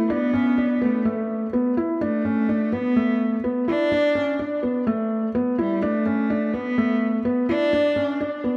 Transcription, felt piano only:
0.10 D4
0.33 C#4
0.58 D4
0.82 B3
1.05 A3
1.53 B3
1.77 E4
2.01 D4
2.25 C#4
2.49 D4
2.73 B3
2.96 A3
3.44 B3
3.68 E4
3.92 D4
4.15 C#4
4.39 D4
4.63 B3
4.87 A3
5.35 B3
5.58 E4
5.82 D4
6.06 C#4
6.30 D4
6.54 B3
6.78 A3
7.25 B3
7.49 E4
7.73 D4
7.96 C#4
8.20 D4
8.44 B3

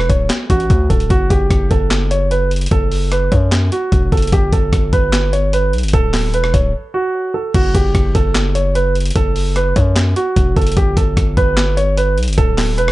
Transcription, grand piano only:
0.09 C#5
0.50 F#4
0.90 A4
1.10 F#4
1.30 G4
1.71 A4
2.11 C#5
2.31 B4
2.71 A4
3.12 B4
3.32 C#5
3.72 F#4
4.12 A4
4.33 G4
4.53 A4
4.93 B4
5.33 C#5
5.53 B4
5.94 A4
6.34 B4
6.54 C#5
6.94 F#4
7.34 A4
7.55 F#4
7.75 G4
8.15 A4
8.55 C#5
8.75 B4
9.16 A4
9.56 B4
9.76 C#5
10.16 F#4
10.57 A4
10.77 G4
10.97 A4
11.37 B4
11.77 C#5
11.97 B4
12.38 A4
12.78 B4

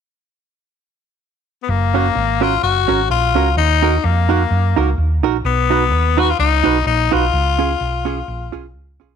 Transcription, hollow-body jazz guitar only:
1.94 C#4 F#4 A#4
2.15 muted hollow-body jazz guitar stroke
2.41 C#4 F#4 A#4
2.88 C#4 F#4 A#4
3.10 muted hollow-body jazz guitar stroke
3.35 C#4 F#4 A#4
3.82 D#4 F#4 A#4
4.29 D#4 F#4 A#4
4.76 D#4 F#4 A#4
5.23 D#4 F#4 A#4
5.70 D#4 F#4 B4
5.91 muted hollow-body jazz guitar stroke
6.17 D#4 F#4 B4
6.64 D#4 F#4 B4
6.85 muted hollow-body jazz guitar stroke
7.11 D#4 F#4 B4
7.58 C#4 F4 G#4
8.05 C#4 F4 G#4
8.52 C#4 F4 G#4
9.00 C#4 F4 G#4

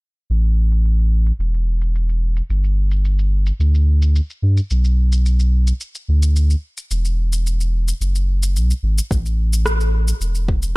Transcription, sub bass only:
0.30 A1
1.39 E1
2.50 G1
3.59 D2
4.42 G2
4.71 B1
6.08 D2
6.91 E1
8.01 F#1
8.56 B1
8.83 G#1
9.11 A1
10.20 E1

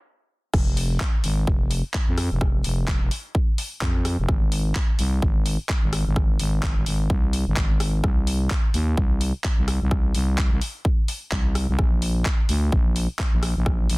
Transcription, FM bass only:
0.54 F1
1.24 G#1
1.47 F1
2.08 F2
2.32 F1
2.65 F1
3.02 F1
3.82 F2
4.19 F1
4.29 G#1
4.99 C2
5.22 G#1
5.83 G#1
6.07 G#1
6.40 G#1
6.77 G#1
6.87 G#1
7.10 C2
7.47 G#1
7.57 G#1
8.04 C2
8.74 D#2
8.97 C2
9.58 C2
9.82 C2
10.15 C2
10.52 C2
11.32 C2
11.69 C2
11.79 A#1
12.49 D2
12.72 A#1
13.33 A#1
13.57 A#1
13.89 A#1

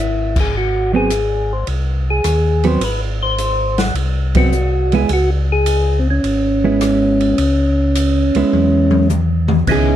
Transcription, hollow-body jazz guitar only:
0.93 F#3 B3 C4
2.64 F#3 B3 C4
4.36 F#3 B3 C4
4.93 G#3 B3 E4
6.64 G#3 B3 E4
8.36 G#3 B3 E4
9.72 G#4

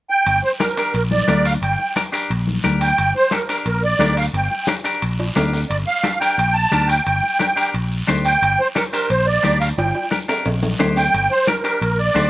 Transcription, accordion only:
0.10 G5
0.44 C5
0.61 A#4
0.78 A#4
0.95 A#4
1.11 D5
1.45 F5
1.63 G5
2.82 G5
3.16 C5
3.33 A#4
3.50 A#4
3.67 A#4
3.84 D5
4.18 F5
4.35 G5
5.70 D5
5.87 F5
6.20 G5
6.54 A5
6.88 G5
7.05 G5
8.25 G5
8.60 C5
8.76 A#4
8.93 A#4
9.11 C5
9.27 D5
9.61 F5
9.78 G5
10.97 G5
11.31 C5
11.47 A#4
11.65 A#4
11.82 A#4
11.99 D5

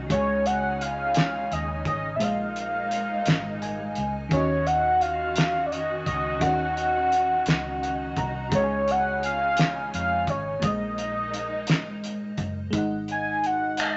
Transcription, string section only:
Already playing: D#4
0.10 C#3 C#4
2.21 G#3 A#3 D#4
4.32 D#3 C#4 D#4 F#4
8.51 C#3 C#4
10.63 G#3 A#3 D#4

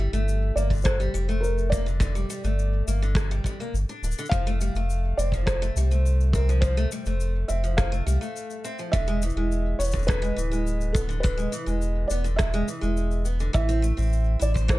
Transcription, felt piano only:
Already playing: E5
0.56 D5
0.84 C5
1.41 A#4
1.70 D5
4.29 F5
5.17 D5
5.46 C5
6.33 A#4
6.61 C5
7.48 E5
7.77 F5
8.92 E5
9.79 C#5
10.07 B4
10.93 A4
11.20 B4
12.07 D5
12.36 E5
13.54 E5
14.42 D5
14.70 C5

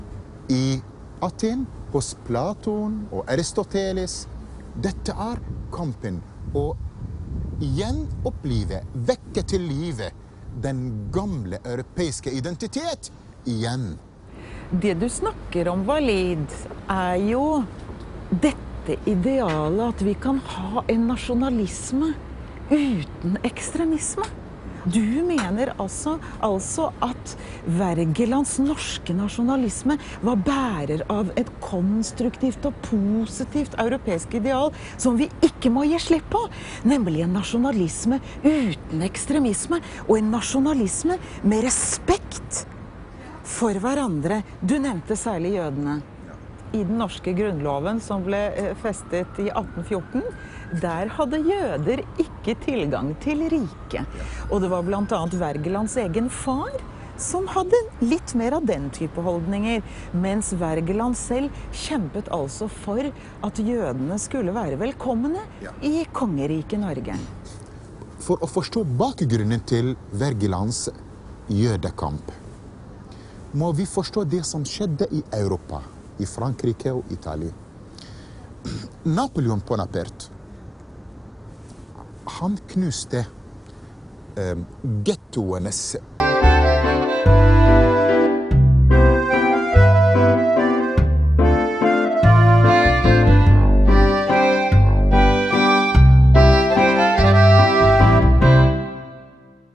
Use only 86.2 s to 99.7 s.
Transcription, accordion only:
Already playing: G4 C5
86.42 C5 F#5
86.63 E5
86.84 D5
86.98 D5
87.05 C5
87.25 E4 B4
88.91 C5
89.30 G5
89.52 F5
89.72 B4 E5
89.93 E5
90.15 E5
90.36 E5
90.57 D5
90.79 C5
91.43 A4
91.84 F5
92.04 E5
92.09 E5
92.15 E5
92.24 F4 D5
92.63 D5
93.06 C5
93.27 B4
93.87 D5
94.28 G5
95.12 G5
95.51 D6
96.36 E5
96.71 A5
96.76 G5
96.99 F5
97.18 G4 E5
97.24 D5
97.33 G4 E5
98.42 C5

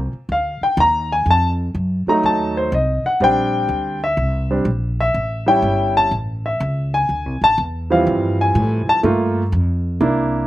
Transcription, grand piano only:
0.32 F5
0.63 G5
0.80 A#5
1.12 G#5
1.31 A5
2.08 F#3 A3 D#4 A#5
2.26 A5
2.57 C5
2.74 D#5
3.06 F#5
3.21 G3 C4 D4 G5
4.04 E5
4.51 G3 C4 D4
5.00 E5
5.46 G3 C#4 E4 G5
5.97 A5
6.46 E5
6.94 G#5
7.44 A5
7.90 E3 F3 G3 C4 F5
8.41 G#5
8.89 A5
9.03 A3 A#3 F4
10.01 A#3 D4 E4

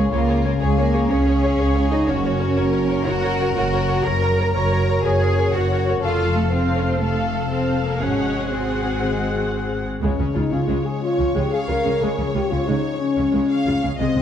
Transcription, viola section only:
0.12 G#4 C#5
0.28 G#4 C#5
0.44 G#4 C#5
0.60 G#4 C#5
0.77 G#4 C#5
0.93 G#4 C#5
1.10 G#4 C#5
1.26 G#4 C#5
1.43 G#4 C#5
1.59 G#4 C#5
1.75 G#4 C#5
1.91 G#4 C#5
2.07 A#4 C#5
2.24 A#4 C#5
2.39 A#4 C#5
2.56 A#4 C#5
2.72 A#4 C#5
2.89 A#4 C#5
3.05 A#4 C#5
3.23 A#4 C#5
3.40 A#4 C#5
3.57 A#4 C#5
3.72 A#4 C#5
3.88 A#4 C#5
4.05 A#4 C#5
4.22 A#4 C#5
4.38 A#4 C#5
4.55 A#4 C#5
4.71 A#4 C#5
4.88 A#4 C#5
5.05 A#4 C#5
5.21 A#4 C#5
5.39 A#4 C#5
5.55 A#4 C#5
5.71 A#4 C#5
5.88 A#4 C#5
6.04 A4 F5
6.54 A4 F5
7.02 A4 F5
7.51 A4 F5
8.01 G#4 F#5
8.52 G#4 F#5
10.03 G#3
10.19 G#3 C#4
10.35 G#3 F4
10.52 G#3 C#4
10.68 G#3
11.18 G#3 C#4
11.34 G#3
11.68 G#3 F4
11.85 G#3 C#4
12.02 G#3
12.18 G#3 C#4
12.34 G#3 F4
12.51 G#3 C#4
12.67 G#3
13.17 G#3 C#4
13.33 G#3
13.66 G#3 F4
13.83 G#3 C#4
14.00 G#3
14.16 G#3 C4

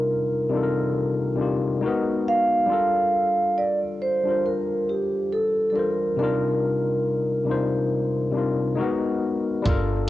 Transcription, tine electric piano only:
Already playing: C3 G3 D4 D#4 F4 A#4
0.49 C3 G3 D4
0.54 D#4 F4 A4
0.63 A#4
1.35 C3 G3 D4 D#4
1.41 F4 G4
1.81 G#3 D#4 F#4
1.86 B3 A#4
2.66 G3 D4 F4
2.72 A4 A#4
4.24 G3 D4 F4
4.29 A#4 C5
5.72 G3 D4 F4
5.77 A#4 C5
6.17 C3 G3 D4 D#4
6.22 F4 A#4
7.44 C3 G3 D4
7.49 D#4 F4 C5
8.31 C3 G3 D4
8.35 D#4 F4 A#4
8.75 G#3 D#4 F#4
8.80 B3 A#4
9.62 G3 D4 F4
9.67 A4 A#4

